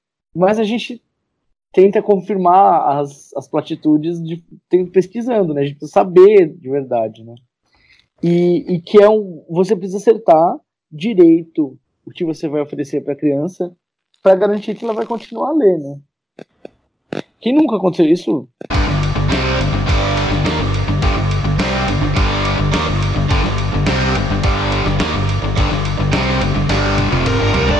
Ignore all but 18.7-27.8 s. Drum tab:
RD |x-x-x-x-x-x-x-x-|x-x-x-x-x-x-x-x-|x-x-x-x-x-x-x-x-|x-x-x-x-x-x-x-x-|
SD |-o--o------oo---|----o-------o---|-o--o------oo---|-o--o---o-------|
T1 |----------------|----------------|----------------|----------oo----|
T2 |----------------|----------------|----------------|------------o---|
FT |----------------|----------------|----------------|--------------oo|
BD |o-------o-------|o-------o-------|o-------o-------|o---------------|